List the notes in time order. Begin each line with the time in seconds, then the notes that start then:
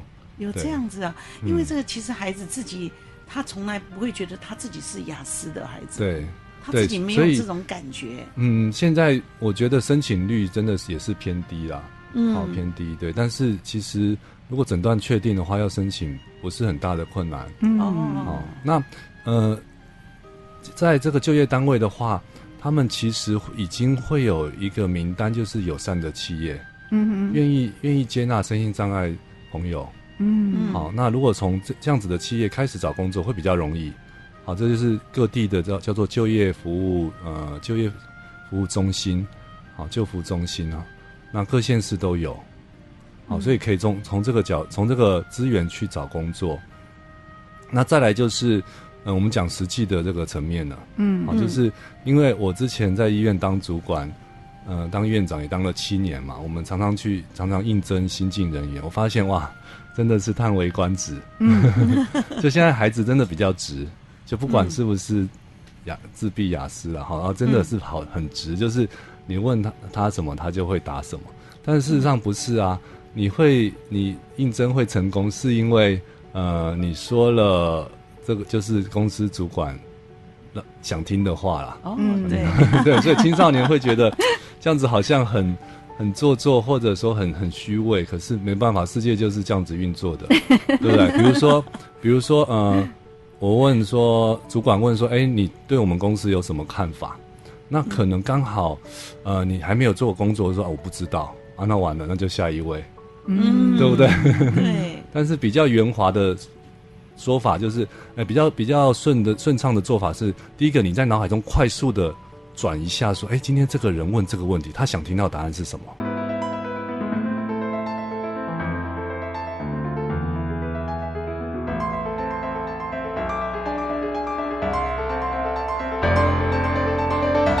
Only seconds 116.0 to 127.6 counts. Already playing: G#2 B3 E4
116.05 B4
116.17 E4
116.29 E5
116.42 B5
116.53 E5
116.65 B4
116.76 E4
116.89 B3
117.01 G#3
117.12 A2
117.24 C4
117.37 E4
117.49 A4
117.61 C5
117.73 E5
117.86 A5
117.98 E5
118.11 A4
118.23 E4
118.36 C4
118.47 E3
118.60 F2
118.72 C4
118.85 E4
118.97 A4
119.10 C5
119.22 E5
119.34 A5
119.47 E5
119.59 D2
119.72 C4
119.85 F4
119.97 A4
120.10 E2
120.23 B3
120.36 E4
120.49 G#4
120.62 B4
120.75 E5
120.88 G#5
121.02 E5
121.15 G#4
121.27 E4
121.40 B3
121.54 B2
121.67 A1 E5
121.80 C6
121.93 E5
122.05 A4
122.18 C4 A5
122.31 C6
122.43 C4 E5
122.55 A4
122.67 A5
122.80 C6
122.92 C4 E5
123.04 A4
123.16 B1 E5
123.29 D6
123.41 E5
123.54 G#4
123.66 D4 G#5
123.78 D6
123.90 D4 E5
124.02 G#4
124.15 G#5
124.27 D6
124.38 D4 E5
124.50 G#4
124.62 C2 E5
124.73 C6
124.86 E5
124.98 A4
125.09 C4 A5
125.22 C6
125.33 C4 E5
125.45 A4
125.56 A5
125.68 C6
125.79 C4 E5
125.92 A4
126.02 F1 F2 D5
126.16 D4 C6
126.27 D5
126.40 A4
126.52 C4 A5
126.64 D4 C6
126.76 C4 D5
126.86 A4
126.98 A5
127.10 D4 C6
127.22 C4 D5
127.34 D4 A4
127.46 C2 E5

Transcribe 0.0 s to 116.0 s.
哦，有这样子啊，因为这个其实孩子自己，嗯，他从来不会觉得他自己是雅思的孩子。对。他自己没有这种感觉。嗯，现在我觉得申请率真的是也是偏低啦，嗯，好偏低，对。但是其实如果诊断确定的话，要申请不是很大的困难。嗯，好，那呃，在这个就业单位的话，他们其实已经会有一个名单，就是友善的企业，嗯哼，愿意愿意接纳身心障碍朋友。嗯，好，那如果从这这样子的企业开始找工作，会比较容易。好，这就是各地的叫叫做就业服务呃就业服务中心，好就服中心啊，那各县市都有，好，所以可以从从这个角从这个资源去找工作。那再来就是，嗯、呃，我们讲实际的这个层面了，嗯，好，就是因为我之前在医院当主管，呃，当院长也当了七年嘛，我们常常去常常应征新进人员，我发现哇，真的是叹为观止，嗯，就现在孩子真的比较直。就不管是不是雅自闭雅思了，好，然后真的是好很直，就是你问他他什么，他就会答什么。但是事实上不是啊，你会你应征会成功，是因为呃你说了这个就是公司主管想听的话啦。哦，对对，所以青少年会觉得这样子好像很很做作，或者说很很虚伪。可是没办法，世界就是这样子运作的，对不对？比如说，比如说，呃。我问说，主管问说，哎、欸，你对我们公司有什么看法？那可能刚好，呃，你还没有做工作，说、啊、我不知道啊，那完了，那就下一位，嗯，对不对？对。但是比较圆滑的说法就是，呃、欸，比较比较顺的顺畅的做法是，第一个你在脑海中快速的转一下，说，哎、欸，今天这个人问这个问题，他想听到答案是什么？